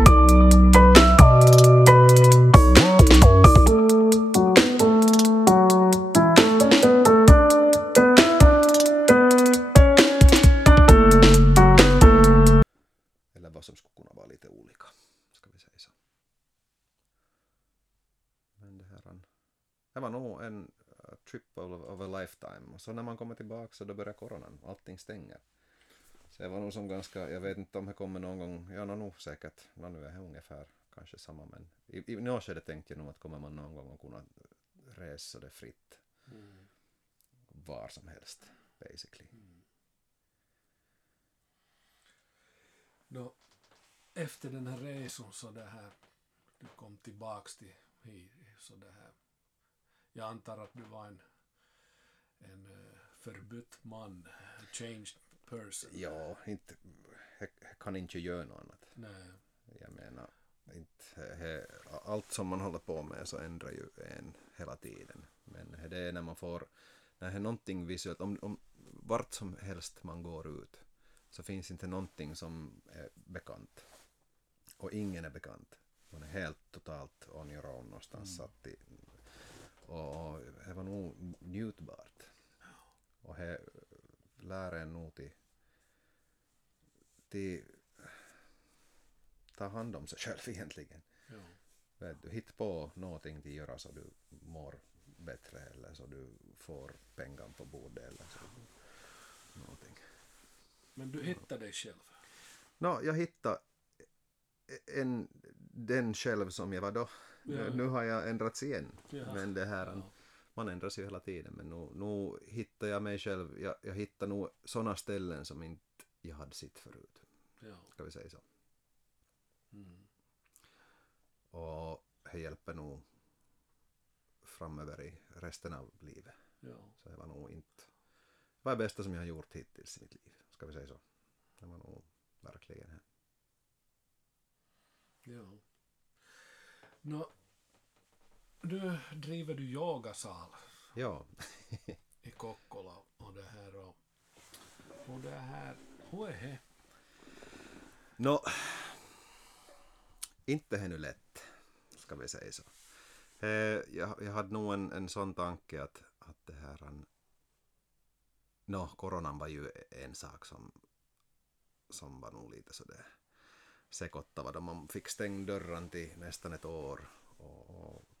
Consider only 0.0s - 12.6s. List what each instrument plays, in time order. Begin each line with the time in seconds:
0.06 808-style bass B1, felt piano D5 D6, kick, closed hi-hat
0.29 closed hi-hat
0.51 closed hi-hat
0.73 felt piano B4 B5, closed hi-hat
0.96 felt piano E5 E6, snare, clap, closed hi-hat
1.18 808-style bass B2, felt piano D5 D6, kick, closed hi-hat
1.41 closed hi-hat
1.47 closed hi-hat
1.53 closed hi-hat
1.58 closed hi-hat
1.64 closed hi-hat
1.86 felt piano B4 B5, closed hi-hat
2.09 closed hi-hat
2.17 closed hi-hat
2.24 closed hi-hat
2.32 closed hi-hat
2.54 808-style bass B1, felt piano C#5 C#6, kick, open hi-hat
2.76 808-style bass F#3, snare, clap, closed hi-hat
2.99 808-style bass B1, kick, closed hi-hat
3.07 snare, closed hi-hat
3.14 closed hi-hat
3.22 808-style bass F#2, kick, closed hi-hat
3.44 808-style bass B1, felt piano D5 D6, kick, open hi-hat
3.55 808-style bass B1, kick
3.66 felt piano A3 A4, closed hi-hat
3.89 closed hi-hat
4.12 closed hi-hat
4.34 felt piano F#3 F#4, closed hi-hat
4.57 felt piano B3 B4, snare, clap, closed hi-hat
4.79 felt piano A3 A4, closed hi-hat
5.02 closed hi-hat
5.08 closed hi-hat
5.13 closed hi-hat
5.19 closed hi-hat
5.25 closed hi-hat
5.47 felt piano F#3 F#4, closed hi-hat
5.70 closed hi-hat
5.93 closed hi-hat
6.15 felt piano E3 E4, closed hi-hat
6.37 felt piano A3 A4, snare, clap, closed hi-hat
6.60 felt piano C#4 C#5, closed hi-hat
6.71 snare
6.83 felt piano B3 B4, closed hi-hat
7.05 felt piano A3 A4, closed hi-hat
7.28 felt piano D4 D5, kick, closed hi-hat
7.50 closed hi-hat
7.73 closed hi-hat
7.95 felt piano B3 B4, closed hi-hat
8.17 felt piano E4 E5, snare, clap, closed hi-hat
8.40 felt piano D4 D5, kick, closed hi-hat
8.63 closed hi-hat
8.69 closed hi-hat
8.74 closed hi-hat
8.80 closed hi-hat
8.86 closed hi-hat
9.08 felt piano B3 B4, closed hi-hat
9.31 closed hi-hat
9.38 closed hi-hat
9.46 closed hi-hat
9.54 closed hi-hat
9.75 felt piano C#4 C#5, kick, closed hi-hat
9.98 snare, clap, closed hi-hat
10.21 kick, closed hi-hat
10.29 snare, closed hi-hat
10.36 closed hi-hat
10.43 kick, closed hi-hat
10.66 felt piano D4 D5, kick, closed hi-hat
10.77 kick
10.88 808-style bass F#1, felt piano A3 A4, kick, closed hi-hat
11.11 closed hi-hat
11.22 snare
11.34 closed hi-hat
11.56 felt piano F#3 F#4, closed hi-hat
11.78 felt piano B3 B4, snare, clap, closed hi-hat
12.01 808-style bass F#1, felt piano A3 A4, kick, closed hi-hat
12.24 closed hi-hat
12.47 closed hi-hat